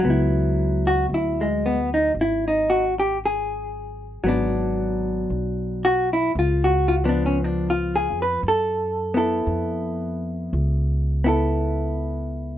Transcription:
0.00 C#2 F#3
0.05 B3
0.10 E4
0.87 F#4
1.09 D2
1.14 E4
1.41 G#3
1.66 B3
1.94 D#4
2.14 G#1
2.21 E4
2.48 D#4
2.70 F#4
3.00 G4
3.25 G#4
4.24 G#1 F#3 B3
4.29 D4
5.30 B1
5.85 F#4
6.13 E4
6.35 C#2 F4
6.64 F#4
6.88 F4
7.04 F3 B3 D4
7.09 D4
7.26 C#4
7.44 D4
7.70 F4
7.96 G#4
8.10 F2
8.22 B4
8.43 F#2
8.48 A4
9.14 B3 E4 A4
9.47 F2
10.53 C#2
11.24 B3 E4 A4

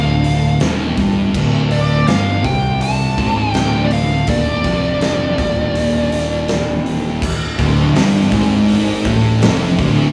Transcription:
Already playing: D1 D2 D3 F4 A4 F5
0.24 open hi-hat
0.60 D#1 D#2, snare, open hi-hat
0.97 G1 G2, kick, open hi-hat
1.34 D1 D2, kick, crash
1.71 D5, open hi-hat
2.08 G1 G2 F5, snare, open hi-hat
2.44 C2 C3 G5, kick, open hi-hat
2.81 A5, open hi-hat
3.18 G#1 G#2, kick, open hi-hat
3.38 G5
3.54 D1 D2, snare, open hi-hat
3.84 D5
3.91 F5, open hi-hat
4.27 D#1 D#2 D5, kick, open hi-hat
4.64 F1 F2, kick, open hi-hat
5.01 snare, open hi-hat
5.38 D#1 D#2, kick, open hi-hat
5.75 open hi-hat
6.12 open hi-hat
6.48 snare, open hi-hat
6.86 open hi-hat
7.22 D3 E4 A4, kick, crash
7.59 D1 D2, kick, open hi-hat
7.94 G1 G2, snare, open hi-hat
8.31 G#1 G#2, kick, open hi-hat
8.68 open hi-hat
9.05 A1 A2, kick, open hi-hat
9.42 F1 F2, snare, open hi-hat
9.79 D1 D2, kick, open hi-hat

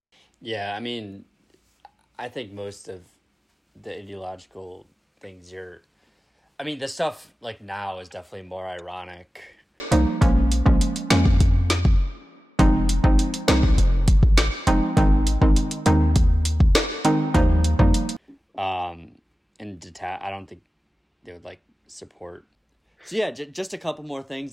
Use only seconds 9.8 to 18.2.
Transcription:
9.91 C2 F3 G3 A#3 D#4, closed hi-hat
10.21 A#1 F3 G#3 A#3 C#4, kick, closed hi-hat
10.52 closed hi-hat
10.66 A#1 F3 G#3 A#3 C#4, kick
10.81 closed hi-hat
10.96 closed hi-hat
11.10 F2 F3 G#3 A#3 C#4, snare, closed hi-hat
11.26 kick
11.40 kick, closed hi-hat
11.70 snare, closed hi-hat
11.85 kick
12.59 F1 F3 G#3 C4 D#4, kick, closed hi-hat
12.89 closed hi-hat
13.04 G#1 F3 G#3 C4 D#4, kick
13.19 closed hi-hat
13.34 closed hi-hat
13.48 C2 F3 G#3 C4 D#4, snare, closed hi-hat
13.63 kick
13.78 F1, closed hi-hat
14.08 kick, closed hi-hat
14.23 G#1, kick
14.37 snare, closed hi-hat
14.67 F1 F3 G#3 C4 D#4, closed hi-hat
14.97 G#1 D#3 G#3 C4 D#4, kick, closed hi-hat
15.27 closed hi-hat
15.42 G#1 D#3 G#3 C4 D#4, kick
15.56 closed hi-hat
15.71 closed hi-hat
15.86 D#2 D#3 G#3 C4 D#4, closed hi-hat
16.16 kick, closed hi-hat
16.45 closed hi-hat
16.60 kick
16.75 snare, closed hi-hat
17.05 D#3 G#3 C4 D#4, closed hi-hat
17.34 D#2 F3 G3 A#3 D#4, kick, closed hi-hat
17.64 closed hi-hat
17.79 F2 F3 G3 A#3 D#4, kick
17.94 closed hi-hat
18.09 closed hi-hat

